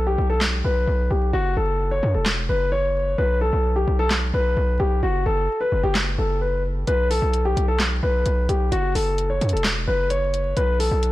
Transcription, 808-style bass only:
Already playing: B1
0.18 B1
0.64 B1
0.87 B1
1.11 B1
1.34 F#1
1.57 F#1
2.03 F#2
2.14 E1
2.49 F#1
3.18 B1
3.53 B1
3.87 B1
4.34 B1
4.57 B1
4.80 B1
5.03 F#1
5.26 F#1
5.72 F#1
5.84 F#1
6.18 F#1
6.87 B1
7.22 B1
7.57 B1
8.03 B1
8.26 B1
8.49 B1
8.72 F#1
8.95 F#1
9.41 F#2
9.53 E1
9.87 F#1
10.57 B1
10.91 B1

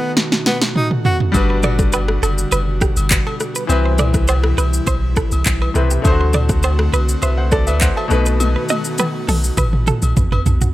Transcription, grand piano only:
Already playing: B2 A3 D#4 B4
1.32 G3 D4 F#4
1.37 B4
3.67 E3 C4 E4
3.72 B4
5.74 C3 C4 E4 B4
6.02 D3 A3 E4
6.07 C5
6.12 F#4
7.22 B4 E5
7.37 C5 F#5
7.52 A4 D5
7.67 B4 E5
7.81 C5 F#5
7.97 E5 A5
8.08 B2 A3 D#4
8.13 B4

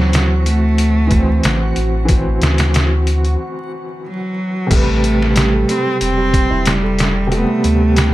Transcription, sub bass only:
Already playing: D2
1.44 A1
1.77 A1
2.42 D2
4.71 A1
6.01 E1
6.51 E1
7.64 D2

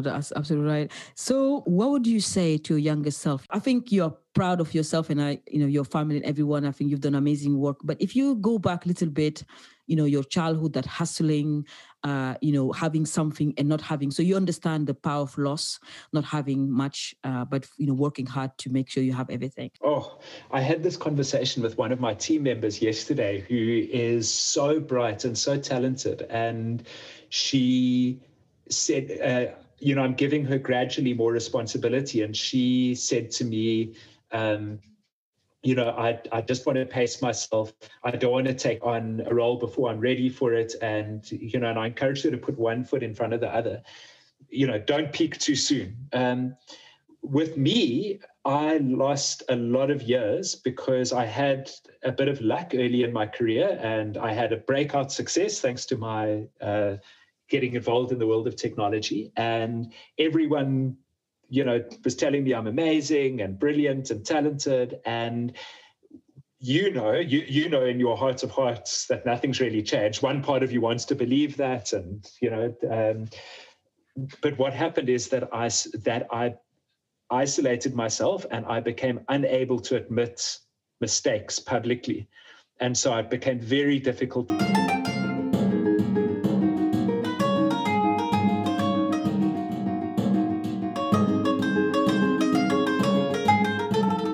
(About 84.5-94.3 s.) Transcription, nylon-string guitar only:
84.60 F3
84.77 C4 F4 A4
84.89 C4 A4
85.06 C3
85.23 C4 F4 A4
85.37 C4 F4 A4
85.53 A#2
85.70 A#3 D#4 G#4
85.84 A#3 D#4 G#4
85.99 A#2
86.15 A#3 D4 G#4
86.27 A#3 D4 G#4
86.43 D#3
86.61 D#4 F4 F#4
86.76 D#4 F4 F#4
86.92 A#2
87.07 D#4 F4 F#4 A#4
87.22 D#4 F4 F#4 D#5
87.39 C#3
87.55 C#4 D#4 F4
87.72 C#4 D#4 F4
87.86 G#2
88.03 C#4 D#4 F4
88.16 C#4 D#4 F4
88.33 G#2
88.46 C#4 D#4 F4
88.63 C#4 D#4 F4
88.77 G#2
88.94 C#4 D#4 F4
89.08 C#4 D#4 F4
89.24 D#3
89.40 D#4 F4 F#4
89.54 D#4 F4 F#4
89.69 A#2
89.86 D#4 F4 F#4
90.01 D#4 F4 F#4
90.18 A#2
90.34 D#4 F4 F#4
90.49 D#4 F4 F#4
90.64 A#2
90.82 D#4 F4 F#4
90.95 D#4 F4 F#4
91.11 G#2
91.26 C4 D#4 G#4
91.43 C4 D#4 G#4
91.59 D#3
91.75 C4 D#4 G#4
91.89 C4 D#4 G#4
92.07 D#3
92.21 C4 D#4 G#4
92.38 C4 D#4 G#4
92.52 D#3
92.70 C4 D#4 G#4
92.86 C4 D#4 G#4
92.99 C#3
93.14 C#4 F4 G#4
93.29 C#4 F4 G#4
93.46 G#2
93.60 C#4 F4 G#4
93.76 C#4 F4 G#4
93.91 F3
94.07 D#4 F4 A4
94.23 D#4 F4 A4

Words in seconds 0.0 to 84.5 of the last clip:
that's absolutely right. So, what would you say to your younger self? I think you're proud of yourself and I, you know, your family and everyone. I think you've done amazing work. But if you go back a little bit, you know, your childhood, that hustling, uh, you know, having something and not having, so you understand the power of loss, not having much, uh, but you know, working hard to make sure you have everything. Oh, I had this conversation with one of my team members yesterday, who is so bright and so talented, and she said, uh, you know, I'm giving her gradually more responsibility. And she said to me, um, you know, I, I just want to pace myself. I don't want to take on a role before I'm ready for it. And, you know, and I encourage you to put one foot in front of the other. You know, don't peak too soon. Um, with me, I lost a lot of years because I had a bit of luck early in my career and I had a breakout success thanks to my uh, getting involved in the world of technology. And everyone, you know, was telling me I'm amazing and brilliant and talented. And you know, you you know in your heart of hearts that nothing's really changed. One part of you wants to believe that, and you know, um, but what happened is that I that I isolated myself and I became unable to admit mistakes publicly. And so it became very difficult